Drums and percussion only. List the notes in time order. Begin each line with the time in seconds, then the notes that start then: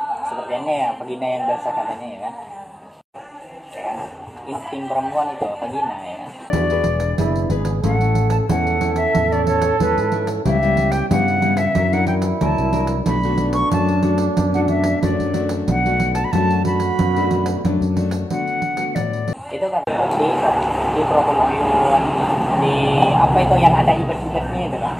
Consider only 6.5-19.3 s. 6.53 pandeiro
6.70 pandeiro
6.84 pandeiro
7.00 pandeiro
7.18 pandeiro
7.36 pandeiro
7.50 pandeiro
7.65 pandeiro
7.84 pandeiro
8.01 pandeiro
8.15 pandeiro
8.30 pandeiro
8.49 pandeiro
8.67 pandeiro
8.81 pandeiro
8.96 pandeiro
9.15 pandeiro
9.32 pandeiro
9.47 pandeiro
9.62 pandeiro
9.80 pandeiro
9.98 pandeiro
10.12 pandeiro
10.27 pandeiro
10.46 pandeiro
10.63 pandeiro
10.77 pandeiro
10.92 pandeiro
11.11 pandeiro
11.28 pandeiro
11.42 pandeiro
11.57 pandeiro
11.75 pandeiro
11.93 pandeiro
12.07 pandeiro
12.22 pandeiro
12.41 pandeiro
12.58 pandeiro
12.73 pandeiro
12.87 pandeiro
13.06 pandeiro
13.23 pandeiro
13.38 pandeiro
13.53 pandeiro
13.71 pandeiro
13.88 pandeiro
14.03 pandeiro
14.18 pandeiro
14.37 pandeiro
14.54 pandeiro
14.68 pandeiro
14.84 pandeiro
15.03 pandeiro
15.20 pandeiro
15.34 pandeiro
15.49 pandeiro
15.68 pandeiro
15.86 pandeiro
16.00 pandeiro
16.15 pandeiro
16.33 pandeiro
16.51 pandeiro
16.65 pandeiro
16.80 pandeiro
16.99 pandeiro
17.16 pandeiro
17.31 pandeiro
17.46 pandeiro
17.65 pandeiro
17.82 pandeiro
17.97 pandeiro
18.11 pandeiro
18.30 pandeiro
18.47 pandeiro
18.62 pandeiro
18.77 pandeiro
18.96 pandeiro
19.13 pandeiro
19.28 pandeiro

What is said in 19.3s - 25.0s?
Itu kan di di perempuan di apa itu yang ada ibet-ibetnya itu kan.